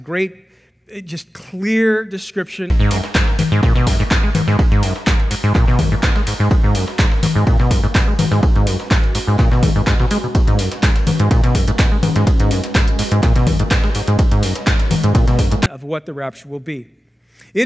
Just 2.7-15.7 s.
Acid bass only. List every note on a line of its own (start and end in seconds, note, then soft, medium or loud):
2.80 2.92 G#2 loud
2.91 3.01 F#2 loud
3.15 3.22 G#2 medium
3.39 3.43 G#2 medium
3.52 3.61 G#2 loud
3.63 3.73 A#2 loud
3.75 3.88 B2 loud
3.87 3.97 F#2 loud
4.00 4.03 G#2 loud
4.11 4.18 G#2 medium
4.23 4.30 G#3 medium
4.35 4.42 G#2 medium
4.47 4.57 G#2 loud
4.71 4.84 G#2 loud
4.83 4.93 F#2 loud
5.07 5.14 G#2 medium
5.31 5.35 G#2 medium
5.43 5.53 G#2 loud
5.55 5.65 A#2 loud
5.68 5.80 B2 loud
5.79 5.89 F#2 loud
5.92 5.95 G#2 loud
6.03 6.10 G#2 medium
6.15 6.22 G#3 medium
6.27 6.34 G#2 medium
6.40 6.49 G#2 loud
6.64 6.76 G#2 loud
6.75 6.85 F#2 loud
6.99 7.06 G#2 medium
7.23 7.27 G#2 medium
7.35 7.45 G#2 loud
7.47 7.57 A#2 loud
7.59 7.72 B2 loud
7.71 7.81 F#2 loud
7.83 7.87 G#2 loud
7.95 8.02 G#2 medium
8.07 8.14 G#3 medium
8.19 8.26 G#2 medium
8.31 8.41 G#2 loud
8.55 8.68 G#2 loud
8.67 8.77 F#2 loud
8.91 8.98 G#2 medium
9.15 9.19 G#2 medium
9.27 9.37 G#2 loud
9.39 9.49 A#2 loud
9.52 9.64 B2 loud
9.63 9.70 G#2 loud
9.76 9.82 G#2 loud
9.87 9.94 G#2 loud
10.00 10.06 B2 loud
10.11 10.18 G#3 loud
10.24 10.27 B2 medium
10.35 10.39 G#2 medium
10.48 10.60 G#2 loud
10.59 10.69 F#2 loud
10.83 10.90 G#2 medium
11.07 11.11 G#2 medium
11.20 11.29 G#2 loud
11.31 11.41 A#2 loud
11.44 11.56 B2 loud
11.55 11.65 F#2 loud
11.68 11.71 G#2 loud
11.79 11.86 G#2 medium
11.92 11.98 G#3 medium
12.03 12.10 G#2 medium
12.16 12.25 G#2 loud
12.40 12.53 G#2 loud
12.51 12.61 F#2 loud
12.75 12.82 G#2 medium
12.99 13.03 G#2 medium
13.11 13.21 G#2 loud
13.23 13.33 A#2 loud
13.36 13.48 B2 loud
13.47 13.57 F#2 loud
13.60 13.63 G#2 loud
13.71 13.78 G#2 medium
13.84 13.90 G#3 medium
13.95 14.02 G#2 medium
14.08 14.17 G#2 loud
14.32 14.44 G#2 loud
14.43 14.53 F#2 loud
14.67 14.74 G#2 medium
14.91 14.95 G#2 medium
15.04 15.13 G#2 loud
15.15 15.25 A#2 loud
15.27 15.40 B2 loud
15.39 15.49 F#2 loud
15.51 15.55 G#2 loud
15.63 15.66 G#2 medium